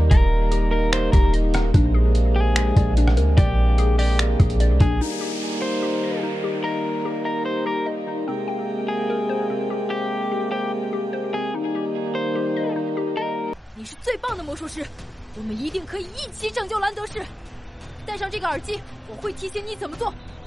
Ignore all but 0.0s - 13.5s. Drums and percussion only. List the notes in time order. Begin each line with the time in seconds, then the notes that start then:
0.11 kick, closed hi-hat
0.52 closed hi-hat
0.93 finger snap, closed hi-hat
1.13 kick, closed hi-hat
1.34 closed hi-hat
1.54 cross-stick, closed hi-hat
1.74 kick, closed hi-hat
2.15 closed hi-hat
2.56 finger snap, closed hi-hat
2.76 kick, closed hi-hat
2.97 closed hi-hat
3.08 cross-stick
3.17 closed hi-hat
3.38 kick, closed hi-hat
3.78 closed hi-hat
3.99 open hi-hat
4.19 finger snap, closed hi-hat
4.40 kick, closed hi-hat
4.50 closed hi-hat
4.60 closed hi-hat
4.80 kick, closed hi-hat